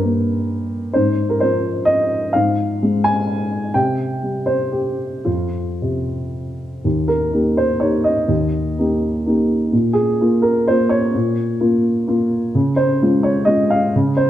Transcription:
Already playing: G2 G3 A#4 C5
0.04 A#3
0.93 G#2 C5
1.30 A#4
1.40 F3 C5
1.85 D#5
2.33 G#2 F5
2.83 G#3
3.04 G#5
3.74 C3 G5
4.23 G3
4.46 C5
4.72 G4
5.25 F2 F4
5.82 C3
6.85 D#2
7.08 A#4
7.33 A#3 D#4 G4
7.57 C5
7.80 A#3 D#4 G4 C#5
8.04 D#5
8.28 D#2
8.79 A#3 D#4 G4
9.26 A#3 D#4 G4
9.73 A#2
9.93 G#4
10.21 A#3 F4
10.42 A#4
10.68 A#3 F4 C5
10.89 C#5
11.15 A#2
11.61 A#3 F4
12.08 A#3 F4
12.55 C#3
12.76 C5
13.02 G#3 C#4 F4
13.23 C#5
13.45 G#3 C#4 F4 D#5
13.70 F5
13.96 C#3
14.17 C5

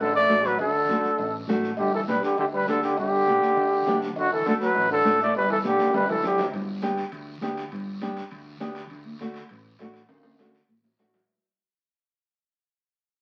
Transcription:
0.00 A1 D3 A4
0.16 A3 D5
0.28 A1 A3 D4 F#4, high conga, low timbale, short guiro
0.44 F#3 B4, short guiro
0.58 D2 D3 A4, cowbell, long guiro
0.89 F#2 A3 D4 F#4, high conga, short guiro
1.04 short guiro
1.18 A1, cowbell, long guiro
1.48 A1 A3 D4 F#4, high conga, low conga, short guiro
1.64 short guiro
1.77 G1 D3 G4, cowbell, long guiro
1.94 E3 A4
2.07 B1 G3 B3 D4 G4 B4, high conga, short guiro
2.23 D3 G4, short guiro
2.37 D2 D3 G4, cowbell, long guiro
2.53 G3 B4
2.67 D2 D3 B3 D4 G4 A4, high conga, short guiro
2.83 D3 G4, short guiro
2.97 G1 D3 G4, cowbell, long guiro
3.27 B1 B3 D4 G4, high conga, short guiro
3.41 high conga, short guiro
3.56 D2, cowbell, long guiro
3.86 D2 B3 D4 G4, high conga, low conga, low timbale, short guiro
4.02 short guiro
4.16 D2 D3 F#4, cowbell, long guiro
4.32 E3 A4
4.46 F#2 D3 A3 D4 F#4 A4, high conga, short guiro
4.60 F#3 B4, high conga, short guiro
4.75 A1, cowbell, long guiro
4.90 D3 A4
5.04 A1 A3 D4 F#4, high conga, low timbale, short guiro
5.20 A3 D5, short guiro
5.35 G1 G3 B4, cowbell, long guiro
5.50 E3 A4
5.64 B1 D3 B3 D4 G4, high conga, short guiro
5.79 high conga, high timbale, short guiro
5.93 D2 G3 B4, cowbell, high conga, high timbale, long guiro
6.08 E3 A4, low conga, low timbale
6.22 D2 D3 B3 D4 E4 G4, low conga, short guiro
6.38 low conga, low timbale, short guiro
6.53 G1, high timbale, long guiro
6.82 B3 D4 G4, high conga, high timbale, short guiro
6.97 high timbale, short guiro
7.12 D2, high timbale, long guiro
7.41 D2 B3 D4 G4, high conga, high timbale, short guiro
7.57 high timbale, short guiro
7.72 G1, high timbale, long guiro
8.01 B3 D4 G4, high conga, high timbale, short guiro
8.17 high timbale, short guiro
8.31 D2, high timbale, long guiro
8.60 D2 B3 D4 G4, high conga, high timbale, short guiro
8.75 high timbale, short guiro
8.90 D2, high timbale, long guiro
9.05 high conga
9.19 A3 D4 F#4, high conga, high timbale, short guiro
9.34 high timbale, short guiro
9.49 A1, high timbale, long guiro
9.79 A1 A3 D4 F#4, high conga, high timbale, low timbale, short guiro
9.94 high timbale, short guiro
10.09 D2, high timbale, long guiro
10.23 high conga, high timbale
10.39 A3 D4 F#4, high conga, high timbale, short guiro
10.55 short guiro
10.69 A1, high conga, long guiro
10.84 high conga, low timbale
10.99 A1 A3 D4 F#4, low timbale, short guiro
11.13 low conga, low timbale, short guiro

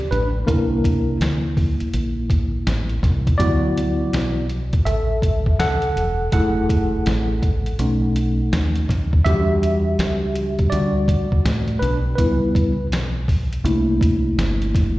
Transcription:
Already playing: D5
0.11 A1 D4 B4, closed hi-hat
0.46 C2 A#3 D4 E4 A#4, kick, closed hi-hat
0.84 kick, closed hi-hat
1.21 D2, snare, closed hi-hat
1.57 kick, open hi-hat
1.80 muted fingered electric bass stroke, closed hi-hat
1.94 A#1, closed hi-hat
2.30 kick, closed hi-hat
2.67 A1, snare, closed hi-hat
2.89 closed hi-hat
3.03 C2, kick, snare, closed hi-hat
3.27 kick, closed hi-hat
3.38 D2 F#3 B3 E4 F#4 D5, kick, closed hi-hat
3.77 closed hi-hat
4.13 B1, snare, closed hi-hat
4.50 closed hi-hat
4.73 kick, closed hi-hat
4.85 A1 A4 E5, closed hi-hat
5.22 kick, closed hi-hat
5.46 kick
5.59 C#2 A4 F#5, snare, closed hi-hat
5.82 closed hi-hat
5.96 E1, closed hi-hat
6.32 F#1 A3 E4 G#4 A4 F#5, kick, closed hi-hat
6.69 kick, closed hi-hat
7.06 A1, snare, closed hi-hat
7.43 kick, closed hi-hat
7.66 closed hi-hat
7.79 B1 A3 C#4 D#4, closed hi-hat
8.16 closed hi-hat
8.53 D#2, snare, closed hi-hat
8.76 closed hi-hat
8.89 D#2, kick, snare, closed hi-hat
9.13 kick
9.25 E2 G3 D4 F#4 G4 E5, kick, closed hi-hat
9.63 closed hi-hat
9.99 C#2, snare, closed hi-hat
10.35 closed hi-hat
10.59 kick, closed hi-hat
10.70 D2 G3 D4 F#4 D5, closed hi-hat
11.08 kick, closed hi-hat
11.32 kick
11.45 A2, snare, closed hi-hat
11.68 closed hi-hat
11.79 B1 D4 B4, closed hi-hat
12.15 C#2 G3 B3 E4 B4, kick, closed hi-hat
12.55 kick, closed hi-hat
12.91 B1, snare, closed hi-hat
13.28 kick, open hi-hat
13.53 closed hi-hat
13.64 C2 A3 A#3 D4 E4, closed hi-hat
14.01 kick, closed hi-hat
14.38 G1, snare, closed hi-hat
14.62 closed hi-hat
14.75 kick, snare, closed hi-hat

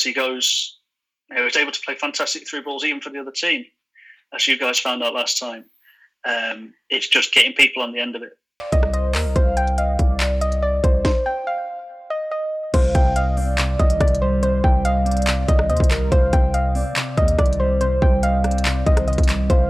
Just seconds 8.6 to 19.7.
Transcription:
Already playing: D5
8.72 C2 D#5, kick, closed hi-hat
8.83 cross-stick
8.93 C5 D#5, closed hi-hat
9.15 D#2 A#4, clap, open hi-hat
9.25 C2
9.36 C2 C5 F5, kick, closed hi-hat
9.57 G5, closed hi-hat
9.67 closed hi-hat
9.78 D#5 F5, closed hi-hat
9.99 C2 D5, kick, closed hi-hat
10.20 clap, closed hi-hat
10.41 D#5, closed hi-hat
10.52 closed hi-hat
10.62 D5
10.84 C2 C5, kick, closed hi-hat
11.05 C5, kick, snare
11.26 G5
11.47 F5
12.10 D#5
12.31 D#5
12.74 C2 C3 C5 F5, kick, closed hi-hat, crash
12.95 C2 G5, kick, closed hi-hat
13.16 D#5 F5, closed hi-hat
13.37 C4 D5, open hi-hat
13.58 C3, clap, closed hi-hat
13.79 C2 D#3 D#5, kick, closed hi-hat
13.90 closed hi-hat
14.00 C2 C3 D5, kick, cross-stick, closed hi-hat
14.08 closed hi-hat
14.15 closed hi-hat
14.22 G3 C5
14.43 C3 C5, closed hi-hat
14.64 C2 G5, kick
14.85 D#5 F5, closed hi-hat
15.05 C4 D5, closed hi-hat
15.11 closed hi-hat
15.17 closed hi-hat
15.22 closed hi-hat
15.27 C3, clap, closed hi-hat
15.48 C2 D#3 D#5, kick, closed hi-hat
15.59 cross-stick
15.69 D#2 C3 C5 D#5, closed hi-hat
15.77 C2, kick, closed hi-hat
15.84 closed hi-hat
15.91 G3 A#4, clap, closed hi-hat
16.12 C2 C3 C5 F5, kick, closed hi-hat
16.33 C2 G5, kick, closed hi-hat
16.54 D#5 F5, closed hi-hat
16.75 C4 D5, open hi-hat
16.96 C3, clap, closed hi-hat
17.17 D#2 D#3 D#5, kick, closed hi-hat
17.28 closed hi-hat
17.39 C2 C3 D5, kick, cross-stick, closed hi-hat
17.46 closed hi-hat
17.53 closed hi-hat
17.60 G3 C5
17.81 C3 C5, closed hi-hat
18.02 C2 G5, kick
18.23 D#5 F5, closed hi-hat
18.44 C4 D5, cross-stick, closed hi-hat
18.51 closed hi-hat
18.58 closed hi-hat
18.65 C3, clap, closed hi-hat
18.86 C2 D#3 C5 D#5, kick, closed hi-hat
18.97 cross-stick, closed hi-hat
19.07 C3 D#5, closed hi-hat
19.13 closed hi-hat
19.18 C2, kick, closed hi-hat
19.23 closed hi-hat
19.29 G3, clap, closed hi-hat
19.50 C2 C3 C5 F5, kick, closed hi-hat

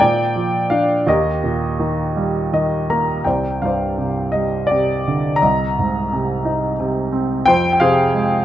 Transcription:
0.00 A#2 D5 G5
0.36 F3
0.70 D4 F5
1.07 D#2 G4 A#4 D#5
1.44 A#2
1.79 D#3
2.16 G3
2.53 D#3 D#5
2.90 A#3 A#5
3.24 C2 C5 D5 G5
3.62 G2 C5 D5 F5
3.98 C3
4.32 G3 D#5
4.67 G4 D5
4.71 C3
5.08 D3
5.36 A#5
5.42 C2 D#5
5.79 G#2
6.13 C3
6.45 D#4
6.80 C3
7.12 C4
7.46 F2 C5 G5
7.73 G5
7.80 C3 G#4 C5 F5
8.14 G#3

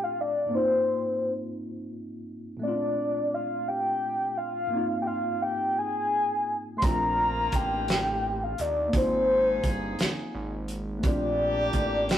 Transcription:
Already playing: A#2 A3 C4 D4 F4
0.04 F5
0.21 D5
0.46 G#2 A#3
0.51 C4 D#4 C5
0.57 F4
2.57 A#2 A3
2.62 C4 C#4 D5
2.67 D4 F4
3.34 F5
3.68 G5
4.38 F5
4.67 G#2 A#3
4.73 C4 D#4
4.78 F4
5.02 G5
5.07 F5
5.42 G5
5.78 G#5
6.77 A3 C4 C6
6.82 A#1 A#3 D4 F4 A#5, kick, closed hi-hat
6.88 F4
7.52 A1 G5, kick, closed hi-hat
7.88 snare, closed hi-hat
8.44 F5
8.58 D#2 D5, closed hi-hat
8.88 A#3 C4
8.93 G#1 D#4 F4 G#4 C5, kick, closed hi-hat
8.98 F4
9.63 G1, kick, closed hi-hat
9.99 G#1, snare, closed hi-hat
10.34 G#1
10.68 closed hi-hat
10.98 A3 C4
11.03 A#1 A#3 D4 G4 D5, kick, closed hi-hat
11.09 F4
11.73 A1, kick, closed hi-hat
12.09 G5, snare, closed hi-hat

